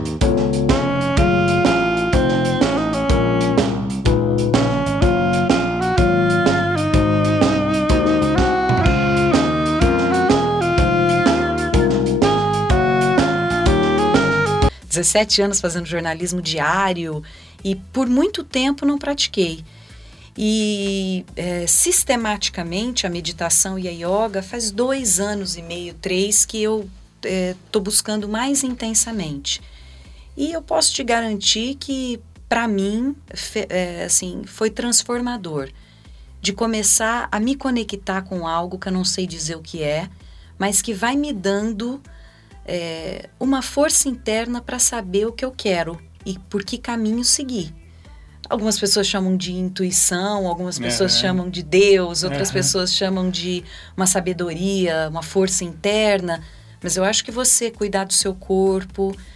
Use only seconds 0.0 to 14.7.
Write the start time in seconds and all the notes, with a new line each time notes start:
Already playing: D#2
0.05 closed hi-hat
0.21 C#2 C#3 B3 E4 A4 C#5, kick, closed hi-hat
0.27 F4
0.37 snare
0.53 closed hi-hat
0.69 F1 C#4, kick, snare, closed hi-hat
1.01 closed hi-hat
1.17 F#1 F#3 A3 F4 G#4 C#5, kick, closed hi-hat
1.48 closed hi-hat
1.65 A1 F4, snare, closed hi-hat
1.97 closed hi-hat
2.13 F1 A3 C4 D#4 F4 C5, kick, closed hi-hat
2.29 snare
2.45 closed hi-hat
2.61 A1 C#4, snare, closed hi-hat
2.76 D#4, snare
2.93 C#4, closed hi-hat
3.09 A#1 A#2 G#3 C#4 F4 A#4, kick, closed hi-hat
3.41 closed hi-hat
3.58 C2, snare, closed hi-hat
3.90 closed hi-hat
4.05 C#2 A#2 C#3 D#4 F4 B4, kick, closed hi-hat
4.38 closed hi-hat
4.54 A#1 C#4, snare, closed hi-hat
4.69 snare
4.86 G#1, closed hi-hat
5.01 F#1 F#3 A#3 F4 C#5, kick, closed hi-hat
5.33 closed hi-hat
5.49 A#1 F4, snare, closed hi-hat
5.80 F#4, closed hi-hat
5.97 G#1 F#3 A#3 F4 C#5, kick, closed hi-hat
6.30 closed hi-hat
6.46 G1, snare, closed hi-hat
6.76 D#4, closed hi-hat
6.93 G#1 G#2 G#3 D#4 F#4 C5, kick, closed hi-hat
7.25 closed hi-hat
7.41 C2, snare, closed hi-hat
7.74 closed hi-hat
7.89 D#2 G#3 D#4 F#4 C5, kick, closed hi-hat
8.05 snare
8.21 C#2, closed hi-hat
8.36 C2 F#4, kick, snare
8.69 mid tom
8.77 E4, floor tom
8.83 C#2 C#3 G#3 C#4 E4 F4 C5, kick, crash
8.92 F4
9.17 closed hi-hat
9.32 D#2 D#4, snare, closed hi-hat
9.66 closed hi-hat
9.80 F2 G#3 C#4 F4 A#4, kick, closed hi-hat
9.98 snare
10.12 F#4, closed hi-hat
10.29 E1 G#4, snare, closed hi-hat
10.61 F4, closed hi-hat
10.77 F1 G#3 D#4 F4 C5, kick, closed hi-hat
11.09 closed hi-hat
11.26 D#2, snare, closed hi-hat
11.58 closed hi-hat
11.73 C2 G#3 D#4 F4 A#4, kick, closed hi-hat
11.89 snare
12.06 closed hi-hat
12.22 G#1 G#4, snare, closed hi-hat
12.37 snare
12.53 closed hi-hat
12.69 F#1 A#3 F#4 C#5 F5, kick, closed hi-hat
13.01 closed hi-hat
13.18 G#1 F4, snare, closed hi-hat
13.50 A#1, closed hi-hat
13.65 D#2 D#3 G3 D#4 F4 G4 C#5, kick, closed hi-hat
13.82 snare
13.98 G#4, closed hi-hat
14.14 G1 A#4, snare, closed hi-hat
14.30 snare
14.46 G#4, closed hi-hat
14.62 G#1 G#2 G#3 C#4 D#4 C#5, kick, closed hi-hat